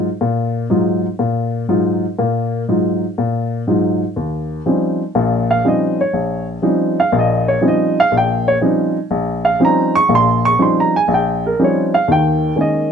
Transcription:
0.21 A#2
0.70 G#2 F#3 D#4 F4
1.19 A#2
1.69 G#2 F#3 D#4 F4
2.19 A#2 A#3
2.68 G#2 F#3 D#4 F4
3.18 A#2
3.67 G#2 F#3 D#4 F4
4.16 D#2
4.66 F3 G3 C4 C#4 D#4
5.15 A#1 A#2
5.51 F5
5.64 F3 G3 C4 C#4 D#4 D#5
6.01 C#5
6.13 A#1
6.62 F3 G3 C4 C#4 D#4
7.00 F5
7.12 A#1 A#2
7.19 D#5
7.48 C#5
7.61 F3 G3 C4 C#4 D#4
7.68 D#5
8.00 F5
8.12 A#1 A#2
8.17 G5
8.48 C#5
8.61 F3 G3 C4 C#4 D#4
9.11 A#1
9.45 F5
9.60 F3 G3 C4 C#4 D#4
9.65 A#5
9.95 C#6
10.09 A#1 A#2
10.15 C6
10.45 C#6
10.59 F3 G3 C4 C#4 D#4 C6
10.80 A#5
10.96 G#5
11.08 A#1
11.14 G5
11.46 A#4
11.59 F3 G3 C4 C#4 D#4
11.64 C#5
11.94 F5
12.08 D#2 D#3 G5
12.56 D#3 G#3 A#3 C#4
12.61 D#5

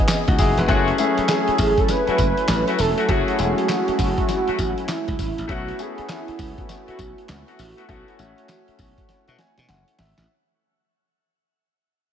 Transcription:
Already playing: E3 B3 C#4 F#4 G#4 D#5
0.08 snare, clap, closed hi-hat, tambourine
0.28 C#2 D#4 F#4, kick, closed hi-hat
0.38 F#1 E4 G#4, kick, open hi-hat, tambourine
0.58 E1 G#4 B4, closed hi-hat
0.68 F#1 F#3 A3 C#4 E4 F#4 G#4, kick, closed hi-hat
0.88 closed hi-hat
0.98 A3 C#4 E4 G#4, closed hi-hat, tambourine
1.18 muted slap bass stroke, closed hi-hat
1.28 G#4, snare, clap, closed hi-hat, tambourine
1.48 muted slap bass stroke, closed hi-hat
1.58 A1, kick, open hi-hat, tambourine
1.78 A4, kick, closed hi-hat
1.88 B4, snare, closed hi-hat, tambourine
2.07 A3 C#4 E4 F#4, muted slap bass stroke, closed hi-hat
2.18 F#1, kick, closed hi-hat, tambourine
2.37 closed hi-hat
2.48 A1, snare, clap, closed hi-hat, tambourine
2.67 A3 C#4 E4 F#4, closed hi-hat
2.79 E1 A4, open hi-hat, tambourine
2.97 A3 C#4 E4 F#4, closed hi-hat
3.08 F#1 A3 C#4 E4 F#4 G#4, kick, closed hi-hat
3.28 closed hi-hat
3.39 E1 G#3 C#4 E4 G#4, closed hi-hat, tambourine
3.45 A3
3.58 closed hi-hat
3.69 snare, clap, closed hi-hat, tambourine
3.88 muted slap bass stroke, closed hi-hat
3.99 F#1, kick, open hi-hat, tambourine
4.18 kick, closed hi-hat
4.29 snare, closed hi-hat, tambourine
4.47 A3 C#4 E4 F#4, muted slap bass stroke, closed hi-hat
4.59 A1, kick, closed hi-hat, tambourine
4.78 closed hi-hat
4.88 E4, snare, clap, closed hi-hat, tambourine
5.08 C#2, kick, closed hi-hat
5.19 G#1, kick, open hi-hat, tambourine
5.38 A1, closed hi-hat
5.48 B1 A3 B3 C#4 E4 F#4, kick, closed hi-hat
5.68 closed hi-hat
5.79 A3 C#4 E4 G#4, closed hi-hat, tambourine
5.98 muted slap bass stroke, closed hi-hat
6.09 E4, snare, clap, closed hi-hat, tambourine
6.28 muted slap bass stroke, closed hi-hat
6.39 C#2, kick, open hi-hat, tambourine
6.58 F#4, kick, closed hi-hat
6.69 snare, closed hi-hat, tambourine
6.87 A3 B3 E4 F#4, muted slap bass stroke, closed hi-hat
6.99 B1, kick, closed hi-hat, tambourine
7.18 closed hi-hat
7.29 C#2, snare, clap, closed hi-hat, tambourine
7.47 A3 B3 E4 F#4, closed hi-hat
7.59 A1, open hi-hat, tambourine
7.77 A3 B3 E4 F#4, closed hi-hat
7.88 B1 A3 B3 C#4 E4 F#4, kick, closed hi-hat
8.08 closed hi-hat
8.19 A1 A3 C#4 E4 F#4, closed hi-hat, tambourine
8.38 closed hi-hat
8.49 snare, clap, closed hi-hat, tambourine
8.68 muted slap bass stroke, closed hi-hat
8.79 B1, kick, open hi-hat, tambourine
8.98 kick, closed hi-hat
9.09 snare, closed hi-hat
9.27 B2 A3 B3 E4 F#4, closed hi-hat
9.39 G#5, snare, closed hi-hat
9.58 B2, snare, closed hi-hat
9.69 F#1 F#5, snare, closed hi-hat
9.88 closed hi-hat
9.99 G#1 E5, snare, open hi-hat
10.18 A1, snare, closed hi-hat

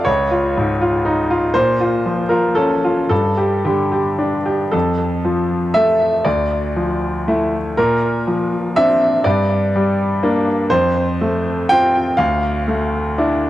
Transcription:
Already playing: F4 A4
0.05 C#2 C#5
0.31 F4
0.57 G#2
0.81 F4
1.05 D#4
1.30 F4
1.54 A#2 C5
1.80 F4
2.06 F3
2.29 F4 A#4
2.55 C#4 A4
2.84 F4
3.09 G2 A4
3.37 G4
3.65 D3 G4
3.92 G4
4.19 D4
4.46 G4
4.71 F2 A4
5.25 F3
5.74 A3 A4 E5
6.25 D2 D5
6.76 F3
7.28 A3 E4
7.77 A#2 A#4
8.27 F3
8.76 C4 D4 E5
9.24 G2 D5
9.75 G3
10.23 A#3 D4
10.70 F2 C5
11.21 A3
11.69 C4 F4 G5
12.17 D2 F5
12.68 A3
13.18 D4 E4

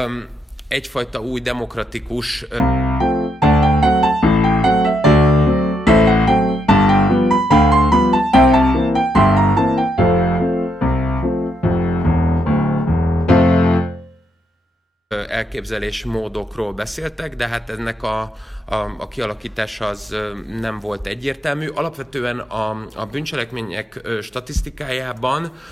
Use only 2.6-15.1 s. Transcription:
Already playing: F5
2.60 C2 C3
3.00 F3 A3 C4 G5
3.42 D2 D3 D5 F#5 A5
3.62 G5
3.83 F#3 A3 C4 F#5
4.03 A5
4.22 A1 A2
4.44 G5
4.64 F#3 A3 C4 F#5
4.85 E5
5.04 D2 D3 F#4 A4 D5
5.46 F#3 A3 C4
5.87 A1 A2 A4 C5 E5
6.07 F#5
6.27 F#3 A3 C4 G5
6.68 G1 G2 A5
6.89 G5
7.09 F3 G3 B3
7.31 B5
7.50 D2 D3 F5 G5 B5
7.72 C6
7.92 F3 G3 B3 B5
8.13 A5
8.33 C2 C3 C5 E5 G5
8.53 A5
8.74 E3 A#3 C4
8.95 G5
9.15 G1 G2 E5 G5 C6
9.37 A#5
9.57 E3 A#3 C4 A5
9.78 G5
9.98 F1 F2 A4 C5 F5
10.40 F3 A3 C4
10.81 C2 C3
11.22 F3 A3 C4
11.63 F1 F2
12.05 E1 E2
12.46 D1 D2
12.87 E1 E2
13.28 F2 C3 A3 C4 F4 A4

